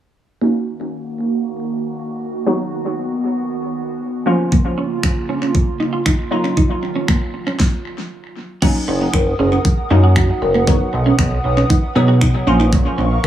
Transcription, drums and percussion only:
4.52 kick
5.03 finger snap, kick
5.55 kick
6.06 finger snap, kick
6.57 kick
7.08 finger snap, kick
7.60 kick, snare
8.62 kick, crash
9.14 finger snap, kick
9.65 kick
10.16 finger snap, kick
10.67 kick
11.19 finger snap, kick
11.70 kick
12.21 finger snap, kick
12.73 kick

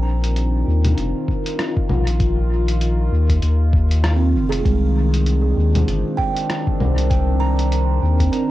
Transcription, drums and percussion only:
0.24 closed hi-hat
0.36 closed hi-hat
0.85 closed hi-hat, low conga
0.98 closed hi-hat
1.28 kick
1.46 closed hi-hat
1.59 cross-stick, closed hi-hat
1.77 kick
1.89 low conga
2.07 closed hi-hat
2.20 kick, closed hi-hat
2.68 closed hi-hat
2.81 closed hi-hat
3.30 kick, closed hi-hat
3.42 closed hi-hat
3.73 kick
3.91 closed hi-hat
4.04 cross-stick, closed hi-hat
4.52 closed hi-hat
4.65 kick, closed hi-hat
5.14 closed hi-hat
5.27 closed hi-hat
5.75 closed hi-hat, low conga
5.88 closed hi-hat
6.18 kick
6.37 closed hi-hat
6.50 cross-stick, closed hi-hat
6.67 kick
6.80 low conga
6.98 closed hi-hat
7.10 kick, closed hi-hat
7.59 closed hi-hat
7.72 closed hi-hat
8.20 kick, closed hi-hat
8.33 closed hi-hat

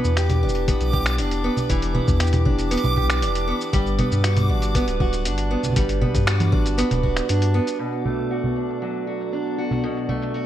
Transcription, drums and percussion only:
0.04 cabasa
0.17 finger snap, closed hi-hat, cabasa
0.30 closed hi-hat, low conga, cabasa
0.49 cabasa
0.55 closed hi-hat
0.68 kick, closed hi-hat, cabasa
0.81 closed hi-hat, cabasa
0.93 kick
1.06 finger snap, closed hi-hat, cabasa
1.18 closed hi-hat, cabasa
1.31 closed hi-hat, cabasa
1.57 low conga, cabasa
1.70 kick, closed hi-hat, cabasa
1.82 closed hi-hat, cabasa
1.95 low conga
2.08 kick, cabasa
2.20 finger snap, closed hi-hat
2.27 cabasa
2.33 closed hi-hat, low conga, cabasa
2.46 kick
2.59 closed hi-hat, cabasa
2.71 closed hi-hat, cabasa
2.77 closed hi-hat
2.84 low conga, cabasa
2.97 kick
3.10 finger snap, closed hi-hat, cabasa
3.22 closed hi-hat, cabasa
3.35 closed hi-hat, cabasa
3.61 cabasa
3.73 kick, closed hi-hat, cabasa
3.87 cabasa
3.99 closed hi-hat, low conga
4.12 cabasa
4.24 finger snap, closed hi-hat, cabasa
4.37 closed hi-hat, low conga, cabasa
4.62 closed hi-hat, cabasa
4.75 kick, closed hi-hat, cabasa
4.88 closed hi-hat, cabasa
5.00 kick
5.13 closed hi-hat, cabasa
5.25 closed hi-hat, cabasa
5.38 closed hi-hat, cabasa
5.63 low conga, cabasa
5.66 low conga
5.70 low conga
5.73 kick, closed hi-hat, low conga, cabasa
5.89 closed hi-hat, cabasa
6.02 low conga
6.15 kick, closed hi-hat, cabasa
6.27 finger snap, closed hi-hat, cabasa
6.40 closed hi-hat, low conga, cabasa
6.53 kick
6.66 closed hi-hat, cabasa
6.79 closed hi-hat, cabasa
6.91 closed hi-hat, low conga, cabasa
7.03 kick
7.17 finger snap, closed hi-hat, cabasa
7.29 closed hi-hat, cabasa
7.42 closed hi-hat, cabasa
7.67 closed hi-hat, cabasa
7.80 cabasa
7.93 cabasa
8.05 low conga
8.19 cabasa
8.31 cabasa
8.44 low conga, cabasa
8.70 cabasa
8.82 cabasa
8.95 cabasa
9.20 cabasa
9.33 cabasa
9.46 cabasa
9.71 low conga, cabasa
9.74 cabasa
9.78 cabasa
9.81 cabasa
9.84 cabasa
9.97 cabasa
10.09 low conga
10.22 cabasa
10.35 cabasa

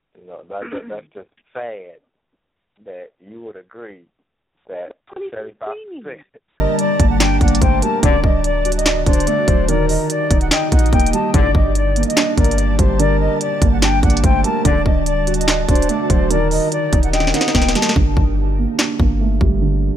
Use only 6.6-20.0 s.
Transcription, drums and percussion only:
6.79 closed hi-hat
7.00 kick, closed hi-hat
7.20 snare, clap, closed hi-hat
7.41 kick, closed hi-hat
7.48 closed hi-hat
7.55 closed hi-hat
7.62 kick, closed hi-hat
7.82 closed hi-hat
8.03 kick, closed hi-hat
8.24 kick
8.44 closed hi-hat
8.65 closed hi-hat
8.72 closed hi-hat
8.79 closed hi-hat
8.86 snare, clap, closed hi-hat
9.06 kick, closed hi-hat
9.13 closed hi-hat
9.20 closed hi-hat
9.27 closed hi-hat
9.48 kick, closed hi-hat
9.69 closed hi-hat
9.89 open hi-hat
10.10 closed hi-hat
10.31 kick, closed hi-hat
10.41 closed hi-hat
10.51 snare, clap, closed hi-hat
10.72 kick, closed hi-hat
10.79 closed hi-hat
10.86 closed hi-hat
10.93 kick, closed hi-hat
11.00 closed hi-hat
11.06 closed hi-hat
11.13 closed hi-hat
11.34 kick, closed hi-hat
11.55 kick
11.75 closed hi-hat
11.96 closed hi-hat
12.03 closed hi-hat
12.10 closed hi-hat
12.17 snare, clap, closed hi-hat
12.38 kick, closed hi-hat
12.44 closed hi-hat
12.51 closed hi-hat
12.58 closed hi-hat
12.79 kick, closed hi-hat
13.00 closed hi-hat
13.41 closed hi-hat
13.62 kick, closed hi-hat
13.82 snare, clap, closed hi-hat
14.03 kick, closed hi-hat
14.10 closed hi-hat
14.17 closed hi-hat
14.24 kick, closed hi-hat
14.44 closed hi-hat
14.65 kick, closed hi-hat
14.86 kick
15.06 closed hi-hat
15.27 closed hi-hat
15.34 closed hi-hat
15.41 closed hi-hat
15.48 snare, clap, closed hi-hat
15.69 kick, closed hi-hat
15.75 closed hi-hat
15.82 closed hi-hat
15.89 closed hi-hat
16.10 kick, closed hi-hat
16.31 closed hi-hat
16.51 open hi-hat
16.72 closed hi-hat
16.93 kick, closed hi-hat
17.03 closed hi-hat
17.13 snare, closed hi-hat
17.20 snare
17.27 snare
17.34 snare, closed hi-hat
17.41 snare, closed hi-hat
17.48 snare, closed hi-hat
17.55 kick, snare, closed hi-hat
17.62 snare, closed hi-hat
17.68 snare, closed hi-hat
17.75 snare, closed hi-hat
17.82 snare
17.89 snare
17.96 kick
18.17 kick
18.79 snare, clap
19.00 kick
19.41 kick

